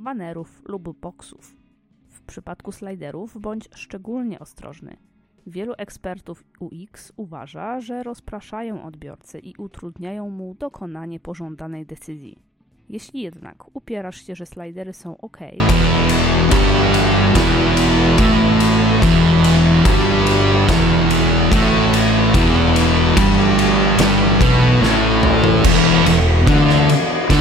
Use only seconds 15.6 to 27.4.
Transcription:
Already playing: E3 B3 F#4
15.69 E1 E2 E3, kick, ride
16.09 ride
16.51 G1 G2 G3, kick, ride
16.94 ride
17.35 E1 E2 E3, kick, snare, ride
17.77 ride
18.18 A1 A2 A3, kick, ride
18.60 ride
19.01 E1 E2 E3 A3, kick, ride
19.44 ride
19.85 G1 G2 G3, kick, ride
20.27 ride
20.68 E1 E2 E3, kick, snare, ride
21.11 ride
21.51 A1 A2 A3, kick, ride
21.94 ride
22.34 E1 E2 E3, kick, ride
22.76 ride
23.17 G1 G2 G3, kick, ride
23.59 ride
23.99 G1 G2 G3, snare, ride
24.40 B1 B2 B3, kick, ride
24.81 A1 A2 A3, snare
25.23 mid tom
25.44 floor tom
25.64 E1 E2 E3 B3 F#4, kick, crash
26.05 E1 E2, ride
26.47 D2 D3 D4, kick, ride
26.69 snare
26.89 ride
27.30 D2 D3 D4, kick, snare, ride

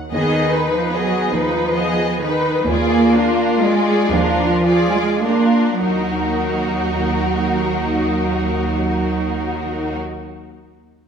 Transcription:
0.11 D#2 D#3 B3 G#4 D#5
0.51 D#4 B4
0.73 F3
0.92 F#3 B3 G#4 D#5
1.32 D#2 F3 D#4 B4
1.74 B3 G#4 D#5
2.21 D#3 D#4 B4
2.67 D#2 A#3 F4 G#4 D5
3.14 D4 F4 A#4
3.61 G#3 F4 G#4 D5
4.10 D#2 F3 D4 F4 A#4
4.63 F4 D5
4.69 G#4
4.93 G#3
5.22 A#3 D4 A#4
5.27 F4
5.81 D#2 F#3 D#4 A#4
5.86 F#4

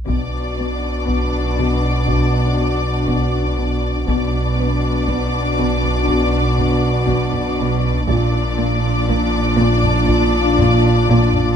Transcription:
0.08 B1 B2 D4 F#4 D5 D6, taiko
0.58 B3
1.08 B3, taiko
1.58 B2
2.08 B2, taiko
2.58 B2
3.08 B2, taiko
3.59 B2
4.07 B1 B2 D4 F#4 D5 D6, taiko
4.59 B3
5.08 B3, taiko
5.59 B2
5.83 taiko low-mid
6.08 B2, taiko
6.58 B2, taiko low-mid
7.08 B2, taiko
7.33 taiko low-mid
7.59 B2
8.08 A#1 A#2 D4 F4 D5 D6, taiko
8.59 A#3
9.09 A#3, taiko
9.58 A#2
9.84 taiko low-mid
10.09 A#2, taiko
10.59 A#2, taiko low-mid
11.08 A#2, taiko
11.34 taiko low-mid

